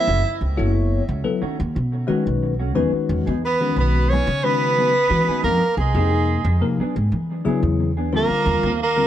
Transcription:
Already playing: E4 E5
0.06 F#1 E3 A3 C#4 F#4
0.24 muted clean electric guitar stroke
0.41 C#2, muted clean electric guitar stroke
0.57 F#1 F#3 A3 B3 C#4 E4 F#4 A4 C#5
0.74 muted clean electric guitar stroke
1.09 C#2
1.24 F#3 B3 E4 A4 B4, muted clean electric guitar stroke
1.42 D#3 A3 C#4 F#4, muted upright bass stroke
1.60 D#2, muted clean electric guitar stroke
1.75 B2, muted clean electric guitar stroke
2.07 D#3 G#3 A3 C#4 F#4 B4, muted upright bass stroke
2.26 B1, muted clean electric guitar stroke
2.43 muted clean electric guitar stroke
2.59 A3 C#4 F#4
2.75 E2 D#3 F#3 G#3 B3 C#4 D#4 F#4 G#4 B4
2.93 muted upright bass stroke, muted clean electric guitar stroke
3.09 E2, muted clean electric guitar stroke
3.27 E2 B3 D#4 G#4
3.44 B3 B4, muted clean electric guitar stroke
3.61 D#3 G#3 C#4 F#4 B4
3.76 B1 B3 B4
3.94 muted clean electric guitar stroke
4.10 F#3 B3 D#4 G#4 C#5
4.14 C#4
4.27 C#3, muted clean electric guitar stroke
4.44 D#3 G#3 B3 C#4 F#4 B4, muted clean electric guitar stroke
4.77 F#3 B3 D#4 G#4
4.95 muted clean electric guitar stroke
5.09 D#3 E3 G#3 C#4 F#4 B4, muted clean electric guitar stroke
5.28 B3 D#4 G#4, muted upright bass stroke
5.43 F2 G#3 A#3 C4 D#4 G4 A#4
5.63 muted clean electric guitar stroke
5.77 C2 G#3 G#4, muted clean electric guitar stroke
5.95 F2 C3 F3 A#3 C4 D#4 G4 G#4
6.13 muted clean electric guitar stroke
6.45 F2
6.61 C3 F3 A#3 D#4 A#4, muted clean electric guitar stroke
6.78 F#3 B3 D4 G#4, muted upright bass stroke
6.96 G#2, muted clean electric guitar stroke
7.12 E3, muted clean electric guitar stroke
7.45 C#3 F#3 B3 D4 E4 G#4, muted upright bass stroke
7.63 E2
7.79 muted clean electric guitar stroke
7.97 B3 D4 G#4
8.13 D#2 D3 F3 G3 A#3 C4 F4 G4 A#4
8.17 A#3
8.30 muted clean electric guitar stroke, muted upright bass stroke
8.46 D#2, muted clean electric guitar stroke
8.63 D#2 A#3 C4 G4
8.81 A#3 A#4, muted clean electric guitar stroke
8.96 D3 G3 C4 F4 A#4

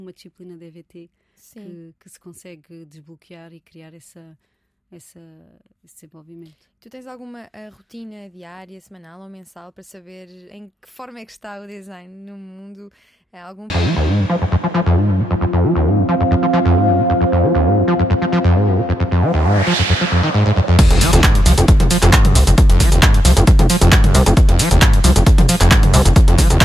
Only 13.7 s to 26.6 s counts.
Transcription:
Already playing: F4 D#5
13.74 F2
13.85 F3
13.96 D#2
14.07 G#2
14.19 F#2
14.29 F3
14.39 F2 C5
14.52 F2
14.63 F3
14.74 F3
14.86 F2 F5
14.97 G#2
15.08 F#2
15.19 C3
15.31 F2
15.41 F2
15.53 F2
15.64 F3
15.75 D#2
15.86 G#2
15.98 F#2
16.08 F3
16.20 F2
16.31 F2
16.43 F3
16.53 F3
16.65 F2
16.76 G#2
16.87 F#2
16.98 C3
17.10 F2
17.21 F2
17.32 F2
17.43 F3
17.55 D#2
17.65 G#2
17.77 F#2
17.88 F3
17.99 F2
18.10 F2
18.22 F3
18.32 F3
18.44 F2
18.55 G#2
18.67 F#2
18.77 C3
18.89 F2
19.00 F2, noise sweep
19.11 F2
19.22 F3
19.34 D#2
19.44 G#2
19.56 F#2
19.67 F3
19.79 F2
19.89 F2
20.01 F3
20.12 F2
20.23 D#3
20.34 G#2
20.46 G#2
20.56 F2
20.68 F2
20.79 kick, closed hi-hat, crash, impact, shaker
20.91 F1 F2, closed hi-hat
21.01 F3, open hi-hat, shaker
21.13 F1 D#2, closed hi-hat, shaker
21.24 G#2, kick, clap, closed hi-hat, shaker
21.35 F#2, closed hi-hat
21.46 C2 F3, open hi-hat, shaker
21.58 F1 F2, closed hi-hat, shaker
21.68 F2, kick, closed hi-hat, shaker
21.80 F1 F3, closed hi-hat, mid tom
21.91 F3, open hi-hat, shaker
22.02 F1 F2, clap, closed hi-hat, shaker
22.13 G#2, kick, clap, closed hi-hat, shaker
22.25 F#2, closed hi-hat, mid tom
22.35 C2 C3, open hi-hat, shaker
22.47 F1 F2, closed hi-hat, shaker
22.58 F2, kick, closed hi-hat, shaker
22.69 F1 F2, closed hi-hat
22.80 F3, kick, open hi-hat, shaker
22.92 F1 D#2, closed hi-hat, shaker
23.03 G#2, kick, clap, closed hi-hat, shaker
23.14 F#2, closed hi-hat
23.25 C2 F3, open hi-hat, shaker
23.37 F1 F2, closed hi-hat, shaker
23.47 F2, kick, closed hi-hat, shaker
23.59 F1 F3, closed hi-hat, mid tom
23.70 F3, open hi-hat, shaker
23.81 F1 F2, closed hi-hat, shaker
23.92 G#2, kick, clap, closed hi-hat, shaker
24.04 F#2, closed hi-hat, mid tom
24.14 C2 C3, open hi-hat, shaker
24.26 F1 F2, closed hi-hat, shaker
24.37 F2, kick, closed hi-hat, shaker
24.49 F1 F2, closed hi-hat
24.59 F3, open hi-hat, shaker
24.71 F1 D#2, closed hi-hat, shaker
24.82 G#2, kick, clap, closed hi-hat, shaker
24.93 F#2, closed hi-hat
25.04 C2 F3, open hi-hat, shaker
25.16 F1 F2, closed hi-hat, shaker
25.26 F2, kick, closed hi-hat, shaker
25.38 F1 F3, closed hi-hat, mid tom
25.49 F3, open hi-hat, shaker
25.60 F1 F2, clap, closed hi-hat, shaker
25.71 G#2, kick, clap, closed hi-hat, shaker
25.83 F#2, closed hi-hat, mid tom
25.94 C2 C3, open hi-hat, shaker
26.05 F1 F2, closed hi-hat, shaker
26.16 F2, kick, closed hi-hat, shaker
26.28 F1 F2, closed hi-hat
26.38 F3, kick, open hi-hat, shaker
26.50 F1 D#2, closed hi-hat, shaker
26.61 G#2, kick, clap, closed hi-hat, shaker

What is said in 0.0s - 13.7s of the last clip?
uma disciplina de EVT que, que se consegue desbloquear e criar essa essa, esse desenvolvimento. Tu tens alguma eh, rotina diária, semanal ou mensal para saber em que forma é que está o design no mundo? Eh, algum